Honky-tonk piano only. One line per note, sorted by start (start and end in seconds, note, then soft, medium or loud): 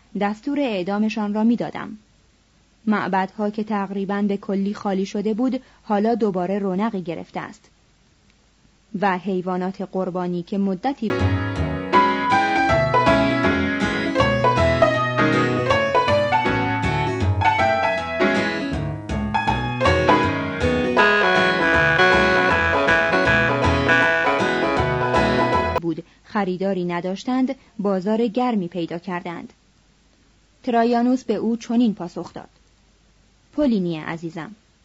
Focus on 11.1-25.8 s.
11.10 11.89 F#3 medium
11.10 11.89 B3 soft
11.10 11.89 C#4 medium
11.92 12.21 F#3 medium
11.92 12.21 G#3 medium
11.92 12.21 C#4 medium
11.92 12.30 B5 medium
12.32 12.54 G5 medium
12.56 12.68 G5 medium
12.69 12.92 E5 loud
12.94 13.06 B4 medium
13.06 13.41 C#4 loud
13.06 13.43 E4 loud
13.43 14.02 F#3 medium
13.43 14.03 G#3 medium
13.43 14.03 C#4 medium
14.15 14.18 C5 medium
14.20 14.43 C#5 loud
14.44 14.57 B4 medium
14.57 14.81 E5 medium
14.82 15.55 D#5 medium
15.18 15.40 D#3 medium
15.18 15.40 G#3 medium
15.18 15.41 C#4 medium
15.66 15.69 C5 medium
15.70 15.94 C#5 loud
15.95 16.07 B4 medium
16.08 16.31 D5 loud
16.32 17.03 F#5 medium
16.32 17.05 A5 medium
16.44 16.73 F#3 medium
16.44 16.73 B3 medium
16.44 16.74 C#4 medium
17.41 17.57 F#5 medium
17.41 17.43 G#5 medium
17.45 17.58 A5 loud
17.58 17.81 E5 medium
17.58 17.82 G5 medium
17.83 18.54 E5 medium
17.83 18.56 G#5 medium
18.20 18.42 F#3 medium
18.20 18.42 G#3 medium
18.20 18.43 C#4 medium
19.34 19.46 G#5 medium
19.48 19.84 G#5 medium
19.81 19.84 C5 medium
19.85 20.09 C#5 loud
20.08 20.57 D#3 medium
20.08 20.57 G#3 soft
20.08 20.57 C#4 medium
20.08 20.21 G#4 medium
20.08 20.22 B4 loud
20.97 21.12 B4 medium
20.97 21.13 E5 medium
20.97 21.13 G#5 loud
21.21 21.30 B4 loud
21.21 21.31 E5 medium
21.21 21.31 G#5 loud
21.34 21.50 B4 medium
21.34 21.50 E5 medium
21.34 21.51 F#5 medium
21.59 21.68 B4 medium
21.59 21.68 E5 medium
21.59 21.68 G#5 medium
21.73 21.88 B4 medium
21.73 21.89 E5 medium
21.73 21.89 G#5 medium
21.97 22.06 B4 medium
21.97 22.06 E5 medium
21.97 22.07 G#5 medium
22.10 22.26 B4 loud
22.10 22.26 E5 medium
22.10 22.27 G#5 loud
22.35 22.44 B4 medium
22.35 22.44 E5 medium
22.35 22.45 G#5 medium
22.49 22.64 B4 medium
22.49 22.64 E5 medium
22.49 22.65 G#5 loud
22.73 22.82 B4 loud
22.73 22.82 E5 medium
22.73 22.82 G#5 loud
22.87 23.02 B4 medium
22.87 23.02 E5 medium
22.87 23.03 G#5 medium
23.11 23.20 B4 medium
23.11 23.20 E5 medium
23.11 23.20 G#5 medium
23.25 23.40 B4 medium
23.25 23.40 E5 medium
23.25 23.41 G#5 medium
23.48 23.57 B4 medium
23.48 23.58 E5 medium
23.48 23.58 G#5 medium
23.62 23.77 B4 loud
23.62 23.78 E5 loud
23.62 23.78 G#5 loud
23.87 23.95 B4 medium
23.87 23.96 E5 medium
23.87 23.96 F#5 medium
24.00 24.15 B4 loud
24.00 24.16 E5 medium
24.00 24.16 G#5 loud
24.25 24.33 B4 loud
24.25 24.34 E5 loud
24.25 24.34 F#5 loud
24.38 24.53 B4 medium
24.38 24.54 E5 medium
24.38 24.54 G#5 medium
24.62 24.71 B4 medium
24.62 24.71 E5 medium
24.62 24.72 B5 medium
24.76 24.91 B4 medium
24.76 24.92 E5 medium
24.76 24.92 F#5 medium
25.01 25.09 B4 medium
25.01 25.09 E5 medium
25.01 25.10 G#5 medium
25.14 25.29 B4 loud
25.14 25.29 E5 loud
25.14 25.30 G#5 loud
25.38 25.47 B4 medium
25.38 25.47 E5 medium
25.38 25.48 G#5 medium
25.52 25.67 B4 loud
25.52 25.67 E5 loud
25.52 25.68 G#5 loud